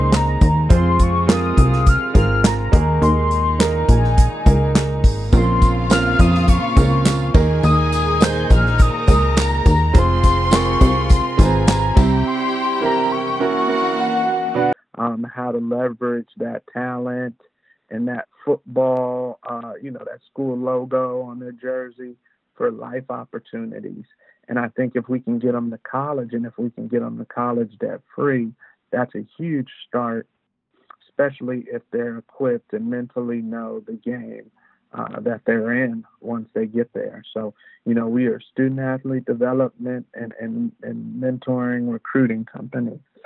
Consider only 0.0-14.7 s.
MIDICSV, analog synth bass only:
0, 0, Header, 1, 2, 480
1, 0, Start_track
1, 0, Key_signature, -4, "minor"
1, 0, Tempo, 576923
1, 591, Time_signature, 4, 2, 24, 8
1, 12254, End_track
2, 0, Start_track
2, 0, Title_t, "Analog synth bass"
2, 0, Program_c, 0, 38
2, 0, Note_on_c, 0, 37, 90
2, 315, Note_off_c, 0, 37, 0
2, 343, Note_on_c, 0, 39, 87
2, 570, Note_off_c, 0, 39, 0
2, 585, Note_on_c, 0, 41, 107
2, 1275, Note_off_c, 0, 41, 0
2, 1312, Note_on_c, 0, 36, 90
2, 1647, Note_off_c, 0, 36, 0
2, 1788, Note_on_c, 0, 32, 87
2, 2237, Note_off_c, 0, 32, 0
2, 2271, Note_on_c, 0, 39, 96
2, 2495, Note_off_c, 0, 39, 0
2, 2510, Note_on_c, 0, 39, 101
2, 3198, Note_off_c, 0, 39, 0
2, 3233, Note_on_c, 0, 34, 89
2, 3568, Note_off_c, 0, 34, 0
2, 3713, Note_on_c, 0, 37, 88
2, 4193, Note_on_c, 0, 32, 81
2, 4205, Note_off_c, 0, 37, 0
2, 4416, Note_off_c, 0, 32, 0
2, 4434, Note_on_c, 0, 34, 101
2, 5121, Note_off_c, 0, 34, 0
2, 5153, Note_on_c, 0, 41, 88
2, 5488, Note_off_c, 0, 41, 0
2, 5630, Note_on_c, 0, 37, 96
2, 6079, Note_off_c, 0, 37, 0
2, 6111, Note_on_c, 0, 39, 94
2, 6336, Note_off_c, 0, 39, 0
2, 6353, Note_on_c, 0, 39, 102
2, 7040, Note_off_c, 0, 39, 0
2, 7075, Note_on_c, 0, 34, 93
2, 7410, Note_off_c, 0, 34, 0
2, 7553, Note_on_c, 0, 37, 90
2, 8001, Note_off_c, 0, 37, 0
2, 8036, Note_on_c, 0, 39, 92
2, 8259, Note_off_c, 0, 39, 0
2, 8274, Note_on_c, 0, 29, 99
2, 8961, Note_off_c, 0, 29, 0
2, 8994, Note_on_c, 0, 36, 90
2, 9329, Note_off_c, 0, 36, 0
2, 9475, Note_on_c, 0, 32, 99
2, 9922, Note_off_c, 0, 32, 0
2, 9957, Note_on_c, 0, 36, 100
2, 10180, Note_off_c, 0, 36, 0
2, 12254, End_track
0, 0, End_of_file